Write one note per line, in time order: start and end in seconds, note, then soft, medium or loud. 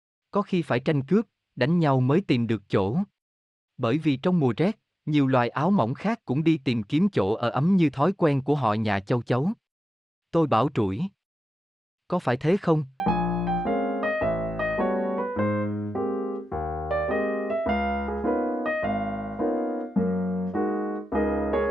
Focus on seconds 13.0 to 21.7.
13.06 13.56 A#1 medium
13.06 13.44 G#5 medium
13.47 13.63 G5 medium
13.65 14.05 G#3 soft
13.65 14.05 A#3 soft
13.65 14.05 C4 soft
13.65 14.05 C#4 medium
13.65 14.02 F5 medium
14.03 14.20 D#5 medium
14.21 14.71 A1 medium
14.21 14.59 E5 medium
14.59 14.77 D#5 medium
14.78 15.18 G3 soft
14.78 15.19 A3 soft
14.78 15.19 B3 soft
14.78 15.19 C#4 soft
14.78 15.19 F#4 medium
14.78 15.17 C#5 medium
15.18 15.35 B4 medium
15.36 15.85 G#2 medium
15.36 15.61 C5 medium
15.95 16.35 G#3 soft
15.95 16.35 A#3 soft
15.95 16.35 C4 soft
15.95 16.35 G4 medium
16.52 17.01 D#2 medium
16.91 17.08 D5 medium
17.08 17.49 G#3 medium
17.08 17.49 A#3 soft
17.08 17.49 C4 soft
17.08 17.49 G4 medium
17.08 17.47 D#5 medium
17.50 17.66 E5 medium
17.66 18.16 C#2 medium
17.66 18.05 F5 medium
18.08 18.24 G#4 medium
18.24 18.64 A#3 soft
18.24 18.64 B3 soft
18.24 18.64 C#4 soft
18.24 18.65 D#4 soft
18.24 18.65 F4 medium
18.24 18.63 B4 medium
18.66 18.82 D#5 medium
18.82 19.32 G#1 medium
18.82 20.51 F5 medium
19.39 19.79 A#3 medium
19.39 19.80 B3 soft
19.39 19.80 C#4 soft
19.39 19.80 D#4 medium
19.39 19.80 F4 medium
19.96 20.46 F#2 medium
19.96 20.46 A#3 medium
20.53 20.95 G#3 medium
20.53 20.95 A#3 soft
20.53 20.95 D#4 soft
20.53 20.95 F#4 medium
21.12 21.62 C#2 medium
21.12 21.62 C#3 medium
21.12 21.51 D#4 medium
21.12 21.51 G#4 medium
21.12 21.51 A#4 medium
21.12 21.51 D#5 medium
21.53 21.71 C#4 medium
21.53 21.71 G#4 medium
21.53 21.71 A#4 medium
21.53 21.71 C#5 medium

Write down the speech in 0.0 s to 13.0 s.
Có khi phải tranh cướp, đánh nhau mới tìm được chỗ. Bởi vì trong mùa rét, nhiều loài áo mỏng khác cũng đi tìm kiếm chỗ ở ấm như thói quen của họ nhà châu chấu. Tôi bảo trũi. Có phải thế không,